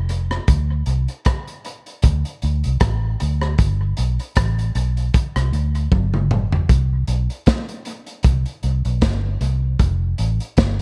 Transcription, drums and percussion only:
0.09 closed hi-hat
0.31 cross-stick
0.48 kick, closed hi-hat
0.86 closed hi-hat
1.08 closed hi-hat
1.25 kick, cross-stick, closed hi-hat
1.48 closed hi-hat
1.65 closed hi-hat
1.86 closed hi-hat
2.02 kick, closed hi-hat
2.25 closed hi-hat
2.42 closed hi-hat
2.64 closed hi-hat
2.80 kick, cross-stick, closed hi-hat
3.20 closed hi-hat
3.42 cross-stick
3.58 kick, closed hi-hat
3.97 closed hi-hat
4.19 closed hi-hat
4.36 kick, cross-stick, closed hi-hat
4.59 closed hi-hat
4.75 closed hi-hat
4.97 closed hi-hat
5.14 kick, closed hi-hat
5.36 cross-stick, closed hi-hat
5.53 closed hi-hat
5.75 closed hi-hat
5.92 kick, high tom
6.14 mid tom
6.31 mid tom
6.52 floor tom
6.69 kick, closed hi-hat
7.07 closed hi-hat
7.30 closed hi-hat
7.46 kick, snare, closed hi-hat
7.69 closed hi-hat
7.85 closed hi-hat
8.07 closed hi-hat
8.23 kick, closed hi-hat
8.46 closed hi-hat
8.63 closed hi-hat
8.85 closed hi-hat
9.01 kick, snare, closed hi-hat
9.41 closed hi-hat
9.79 kick, closed hi-hat
10.18 closed hi-hat
10.40 closed hi-hat
10.57 kick, snare, closed hi-hat

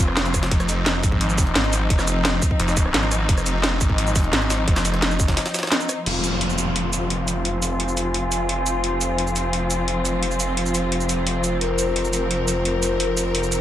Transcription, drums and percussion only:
0.08 cross-stick
0.17 snare, closed hi-hat
0.25 closed hi-hat, shaker
0.34 kick, cross-stick, closed hi-hat, shaker
0.43 snare, closed hi-hat
0.51 kick, closed hi-hat
0.60 cross-stick, closed hi-hat, shaker
0.69 closed hi-hat, shaker
0.86 snare, closed hi-hat
1.03 kick, closed hi-hat, shaker
1.12 kick
1.21 closed hi-hat
1.30 shaker
1.38 kick, closed hi-hat, open hi-hat, shaker
1.47 closed hi-hat
1.55 snare, closed hi-hat
1.64 closed hi-hat
1.73 closed hi-hat, shaker
1.90 kick, closed hi-hat
1.99 cross-stick, snare, shaker
2.08 closed hi-hat, shaker
2.25 snare, closed hi-hat
2.42 kick, closed hi-hat, open hi-hat, shaker
2.51 kick
2.60 closed hi-hat
2.68 snare, shaker
2.77 kick, closed hi-hat, shaker
2.86 cross-stick
2.94 snare, closed hi-hat
3.03 closed hi-hat
3.12 cross-stick, closed hi-hat, shaker
3.29 kick, closed hi-hat
3.38 cross-stick, closed hi-hat, shaker
3.46 closed hi-hat, shaker
3.64 snare, closed hi-hat
3.81 kick, closed hi-hat, shaker
3.90 kick
3.98 closed hi-hat
4.07 shaker
4.16 kick, closed hi-hat, open hi-hat, shaker
4.24 closed hi-hat
4.33 snare, closed hi-hat
4.42 closed hi-hat
4.50 snare, closed hi-hat, shaker
4.68 kick, closed hi-hat
4.76 cross-stick, snare, closed hi-hat, shaker
4.85 closed hi-hat, shaker
4.94 cross-stick, closed hi-hat
5.02 snare, closed hi-hat
5.11 shaker
5.20 kick, closed hi-hat, open hi-hat, shaker
5.28 kick, snare, closed hi-hat
5.37 snare, closed hi-hat
5.46 snare, closed hi-hat, shaker
5.54 snare, closed hi-hat, shaker
5.59 snare, closed hi-hat
5.63 cross-stick, snare, closed hi-hat
5.67 snare, closed hi-hat
5.72 snare, closed hi-hat
5.80 closed hi-hat, shaker
5.89 cross-stick, closed hi-hat, shaker
6.06 closed hi-hat, crash
6.24 closed hi-hat, shaker
6.41 closed hi-hat
6.50 shaker
6.58 closed hi-hat, shaker
6.76 closed hi-hat
6.93 closed hi-hat, shaker
7.10 closed hi-hat
7.28 closed hi-hat, shaker
7.45 closed hi-hat
7.62 closed hi-hat, shaker
7.80 closed hi-hat
7.88 shaker
7.97 closed hi-hat, shaker
8.14 closed hi-hat
8.32 closed hi-hat, shaker
8.49 closed hi-hat
8.66 closed hi-hat, shaker
8.84 closed hi-hat
9.01 closed hi-hat, shaker
9.18 closed hi-hat
9.27 shaker
9.36 closed hi-hat, shaker
9.53 closed hi-hat
9.71 closed hi-hat, shaker
9.88 closed hi-hat
10.05 closed hi-hat, shaker
10.23 closed hi-hat
10.31 shaker
10.40 closed hi-hat, shaker
10.57 closed hi-hat
10.66 shaker
10.75 closed hi-hat, shaker
10.92 closed hi-hat
11.01 shaker
11.09 closed hi-hat, shaker
11.27 closed hi-hat
11.44 closed hi-hat, shaker
11.61 closed hi-hat
11.79 closed hi-hat, shaker
11.96 closed hi-hat
12.05 shaker
12.13 closed hi-hat, shaker
12.31 closed hi-hat
12.48 closed hi-hat, shaker
12.65 closed hi-hat
12.83 closed hi-hat, shaker
13.00 closed hi-hat
13.17 closed hi-hat, shaker
13.35 closed hi-hat
13.43 shaker
13.52 closed hi-hat, shaker

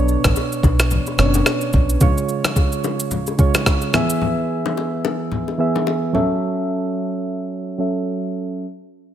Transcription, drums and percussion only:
0.09 shaker
0.24 kick, cross-stick, low bongo, shaker
0.36 high bongo, shaker
0.53 shaker
0.63 kick, high bongo, low bongo, shaker
0.80 cross-stick, shaker
0.91 low conga, shaker
1.07 high bongo, shaker
1.19 cross-stick, shaker
1.34 low bongo, shaker
1.46 cross-stick, high bongo, shaker
1.61 shaker
1.73 kick, low conga, shaker
1.90 shaker
2.01 kick, low conga, shaker
2.18 shaker
2.29 shaker
2.45 cross-stick, low bongo, shaker
2.56 kick, high bongo, shaker
2.73 shaker
2.84 high bongo, low bongo, shaker
3.00 shaker
3.11 low conga, shaker
3.27 high bongo, shaker
3.39 kick, shaker
3.55 cross-stick, low bongo, shaker
3.66 kick, cross-stick, high bongo, shaker
3.82 shaker
3.94 cross-stick, low conga, shaker
4.10 shaker
4.21 low conga
4.66 low bongo
4.77 high bongo
5.05 high bongo, low bongo
5.32 low conga
5.48 high bongo
5.76 low bongo
5.87 high bongo
6.15 low conga

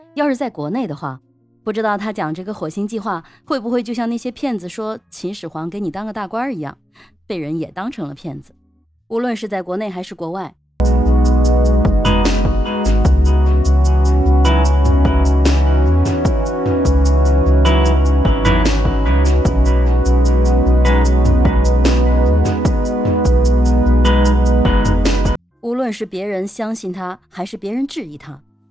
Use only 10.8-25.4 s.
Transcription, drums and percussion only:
10.85 cabasa
11.25 cabasa
11.45 cabasa
11.66 cabasa
11.85 kick
12.05 mid tom, cabasa
12.25 snare, cabasa
12.45 kick
12.85 cabasa
13.05 kick, cabasa
13.25 cabasa
13.65 cabasa
13.85 cabasa
14.05 cabasa
14.45 cabasa
14.65 cabasa
14.85 mid tom, cabasa
15.05 kick
15.26 cabasa
15.45 snare, cabasa
16.06 mid tom, cabasa
16.25 kick, cabasa
16.46 cabasa
16.66 mid tom
16.85 kick, cabasa
17.05 cabasa
17.26 cabasa
17.66 cabasa
17.85 cabasa
18.05 cabasa
18.25 kick
18.45 mid tom, cabasa
18.66 snare, cabasa
18.85 kick
19.25 cabasa
19.45 kick, cabasa
19.66 cabasa
20.05 cabasa
20.26 cabasa
20.45 cabasa
20.86 cabasa
21.05 cabasa
21.25 mid tom, cabasa
21.45 kick
21.65 cabasa
21.85 snare, cabasa
22.45 mid tom, cabasa
22.65 kick, cabasa
22.85 cabasa
23.05 mid tom
23.25 kick, cabasa
23.45 cabasa
23.66 cabasa
24.05 cabasa
24.25 cabasa
24.46 cabasa
24.65 kick
24.85 mid tom, cabasa
25.05 snare, cabasa
25.25 kick, cabasa

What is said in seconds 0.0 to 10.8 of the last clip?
要是在国内的话，不知道他讲这个火星计划会不会就像那些骗子说秦始皇给你当个大官一样，被人也当成了骗子。无论是在国内还是国外，